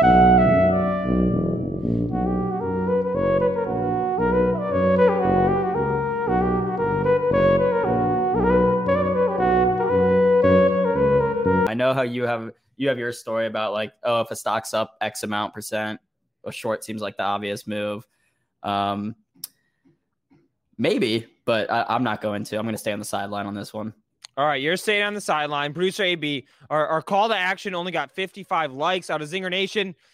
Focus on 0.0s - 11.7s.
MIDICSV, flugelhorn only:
0, 0, Header, 1, 2, 480
1, 0, Start_track
1, 0, Key_signature, 2, "minor"
1, 0, Tempo, 520382
1, 17, Time_signature, 2, 2, 24, 8
1, 10762, End_track
2, 0, Start_track
2, 0, Title_t, "Flugelhorn"
2, 0, Program_c, 0, 56
2, 25, Note_on_c, 0, 78, 96
2, 350, Note_on_c, 0, 76, 85
2, 364, Note_off_c, 0, 78, 0
2, 649, Note_off_c, 0, 76, 0
2, 654, Note_on_c, 0, 74, 82
2, 1337, Note_off_c, 0, 74, 0
2, 1952, Note_on_c, 0, 66, 72
2, 2085, Note_on_c, 0, 67, 67
2, 2099, Note_off_c, 0, 66, 0
2, 2317, Note_on_c, 0, 66, 65
2, 2331, Note_off_c, 0, 67, 0
2, 2400, Note_on_c, 0, 70, 75
2, 2414, Note_off_c, 0, 66, 0
2, 2652, Note_on_c, 0, 71, 81
2, 2665, Note_off_c, 0, 70, 0
2, 2783, Note_off_c, 0, 71, 0
2, 2792, Note_on_c, 0, 71, 80
2, 2906, Note_on_c, 0, 73, 103
2, 2919, Note_off_c, 0, 71, 0
2, 3133, Note_off_c, 0, 73, 0
2, 3139, Note_on_c, 0, 71, 78
2, 3197, Note_off_c, 0, 71, 0
2, 3275, Note_on_c, 0, 70, 75
2, 3368, Note_off_c, 0, 70, 0
2, 3374, Note_on_c, 0, 66, 77
2, 3858, Note_on_c, 0, 70, 92
2, 3872, Note_off_c, 0, 66, 0
2, 3990, Note_on_c, 0, 71, 77
2, 4003, Note_off_c, 0, 70, 0
2, 4175, Note_off_c, 0, 71, 0
2, 4181, Note_on_c, 0, 76, 55
2, 4227, Note_on_c, 0, 74, 90
2, 4241, Note_off_c, 0, 76, 0
2, 4352, Note_on_c, 0, 73, 87
2, 4365, Note_off_c, 0, 74, 0
2, 4576, Note_off_c, 0, 73, 0
2, 4582, Note_on_c, 0, 71, 102
2, 4694, Note_on_c, 0, 67, 82
2, 4708, Note_off_c, 0, 71, 0
2, 4793, Note_on_c, 0, 66, 90
2, 4807, Note_off_c, 0, 67, 0
2, 5054, Note_on_c, 0, 67, 80
2, 5067, Note_off_c, 0, 66, 0
2, 5195, Note_on_c, 0, 66, 73
2, 5209, Note_off_c, 0, 67, 0
2, 5303, Note_on_c, 0, 70, 86
2, 5317, Note_off_c, 0, 66, 0
2, 5793, Note_on_c, 0, 66, 89
2, 5807, Note_off_c, 0, 70, 0
2, 5913, Note_on_c, 0, 67, 79
2, 5927, Note_off_c, 0, 66, 0
2, 6107, Note_off_c, 0, 67, 0
2, 6112, Note_on_c, 0, 67, 49
2, 6148, Note_on_c, 0, 66, 76
2, 6162, Note_off_c, 0, 67, 0
2, 6249, Note_off_c, 0, 66, 0
2, 6255, Note_on_c, 0, 70, 81
2, 6483, Note_off_c, 0, 70, 0
2, 6500, Note_on_c, 0, 71, 89
2, 6623, Note_off_c, 0, 71, 0
2, 6630, Note_on_c, 0, 71, 72
2, 6735, Note_off_c, 0, 71, 0
2, 6761, Note_on_c, 0, 73, 105
2, 6977, Note_off_c, 0, 73, 0
2, 6992, Note_on_c, 0, 71, 73
2, 7118, Note_on_c, 0, 70, 80
2, 7132, Note_off_c, 0, 71, 0
2, 7235, Note_on_c, 0, 66, 73
2, 7249, Note_off_c, 0, 70, 0
2, 7702, Note_on_c, 0, 70, 88
2, 7715, Note_off_c, 0, 66, 0
2, 7749, Note_on_c, 0, 67, 82
2, 7763, Note_off_c, 0, 70, 0
2, 7782, Note_on_c, 0, 70, 101
2, 7796, Note_off_c, 0, 67, 0
2, 7841, Note_on_c, 0, 71, 84
2, 7854, Note_off_c, 0, 70, 0
2, 8076, Note_off_c, 0, 71, 0
2, 8188, Note_on_c, 0, 73, 100
2, 8258, Note_on_c, 0, 74, 76
2, 8272, Note_off_c, 0, 73, 0
2, 8325, Note_on_c, 0, 73, 80
2, 8339, Note_off_c, 0, 74, 0
2, 8435, Note_on_c, 0, 71, 82
2, 8449, Note_off_c, 0, 73, 0
2, 8558, Note_on_c, 0, 67, 70
2, 8572, Note_off_c, 0, 71, 0
2, 8646, Note_off_c, 0, 67, 0
2, 8651, Note_on_c, 0, 66, 102
2, 8879, Note_off_c, 0, 66, 0
2, 8906, Note_on_c, 0, 66, 74
2, 9032, Note_on_c, 0, 70, 84
2, 9046, Note_off_c, 0, 66, 0
2, 9061, Note_on_c, 0, 67, 66
2, 9075, Note_off_c, 0, 70, 0
2, 9084, Note_on_c, 0, 70, 86
2, 9098, Note_off_c, 0, 67, 0
2, 9127, Note_on_c, 0, 71, 90
2, 9141, Note_off_c, 0, 70, 0
2, 9612, Note_off_c, 0, 71, 0
2, 9620, Note_on_c, 0, 73, 106
2, 9842, Note_off_c, 0, 73, 0
2, 9860, Note_on_c, 0, 73, 82
2, 10006, Note_on_c, 0, 70, 80
2, 10020, Note_off_c, 0, 73, 0
2, 10111, Note_on_c, 0, 71, 90
2, 10125, Note_off_c, 0, 70, 0
2, 10333, Note_on_c, 0, 70, 88
2, 10347, Note_off_c, 0, 71, 0
2, 10463, Note_off_c, 0, 70, 0
2, 10469, Note_on_c, 0, 70, 66
2, 10557, Note_off_c, 0, 70, 0
2, 10563, Note_on_c, 0, 70, 92
2, 10762, Note_off_c, 0, 70, 0
2, 10762, End_track
0, 0, End_of_file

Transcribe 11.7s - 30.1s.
I know how you have you have your story about like, oh, if a stock's up X amount percent, a short seems like the obvious move. Um, maybe, but I, am not going to. I'm going to stay on the sideline on this one. All right, you're staying on the sideline. Producer AB, our, our call to action only got 55 likes out of Zinger Nation.